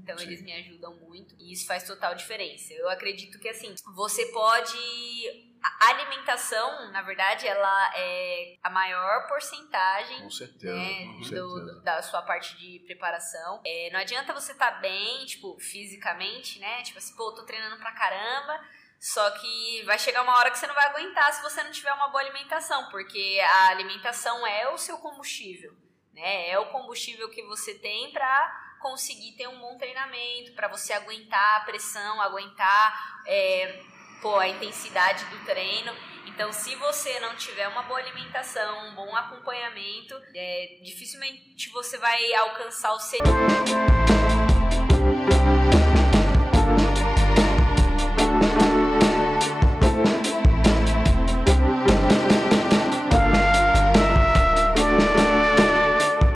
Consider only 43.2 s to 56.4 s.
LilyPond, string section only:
\new Staff \with { instrumentName = "String section" } { \time 4/4 \key g \dorian \tempo 4 = 73 <a c' e'>2 <c d' g'>2 | <g f' bes'>2 <d fis' a'>2 | <a c' e'>2 <c d' g'>2 | <g f' bes'>2 <d d' fis' a'>2 | }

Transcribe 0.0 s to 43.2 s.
então Sim. eles me ajudam muito e isso faz total diferença. Eu acredito que assim, você pode a alimentação, na verdade, ela é a maior porcentagem com certeza, né, com do, certeza. da sua parte de preparação. É, não adianta você estar tá bem, tipo, fisicamente, né? Tipo assim, pô, tô treinando pra caramba, só que vai chegar uma hora que você não vai aguentar se você não tiver uma boa alimentação, porque a alimentação é o seu combustível né? É o combustível que você tem para conseguir ter um bom treinamento, para você aguentar a pressão, aguentar é, pô, a intensidade do treino. Então, se você não tiver uma boa alimentação, um bom acompanhamento, é, dificilmente você vai alcançar o